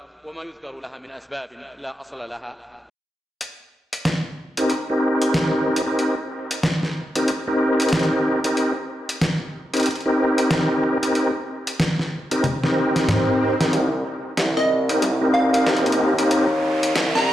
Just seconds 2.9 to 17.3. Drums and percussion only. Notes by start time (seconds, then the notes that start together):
3.41 closed hi-hat
3.93 closed hi-hat
4.05 snare, closed hi-hat
4.57 closed hi-hat
4.70 closed hi-hat
5.22 closed hi-hat
5.34 snare, closed hi-hat
5.76 closed hi-hat
5.99 closed hi-hat
6.51 closed hi-hat
6.63 snare, closed hi-hat
6.83 snare
7.15 closed hi-hat
7.28 closed hi-hat
7.80 closed hi-hat
7.82 closed hi-hat
7.89 closed hi-hat
7.93 snare, closed hi-hat
7.99 closed hi-hat
8.03 closed hi-hat
8.44 closed hi-hat
8.57 closed hi-hat
9.09 closed hi-hat
9.21 snare, closed hi-hat
9.74 closed hi-hat
9.77 closed hi-hat
9.80 closed hi-hat
9.83 closed hi-hat
9.86 closed hi-hat
9.91 closed hi-hat
9.95 closed hi-hat
10.01 closed hi-hat
10.38 closed hi-hat
10.51 snare, closed hi-hat
11.03 closed hi-hat
11.15 closed hi-hat
11.67 closed hi-hat
11.80 snare, closed hi-hat
11.99 snare
12.31 closed hi-hat
12.44 closed hi-hat, high tom
12.64 snare
12.96 snare, closed hi-hat
13.09 snare, closed hi-hat, mid tom
13.61 snare, closed hi-hat
13.73 closed hi-hat
14.37 snare, closed hi-hat
14.57 snare
14.89 closed hi-hat
15.02 closed hi-hat
15.54 closed hi-hat
15.67 snare, closed hi-hat
15.77 closed hi-hat
15.86 closed hi-hat
15.92 closed hi-hat
16.18 closed hi-hat
16.31 closed hi-hat
16.83 closed hi-hat
16.96 snare, closed hi-hat
17.15 snare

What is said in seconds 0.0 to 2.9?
وما يذكر لها من أسباب لا أصل لها.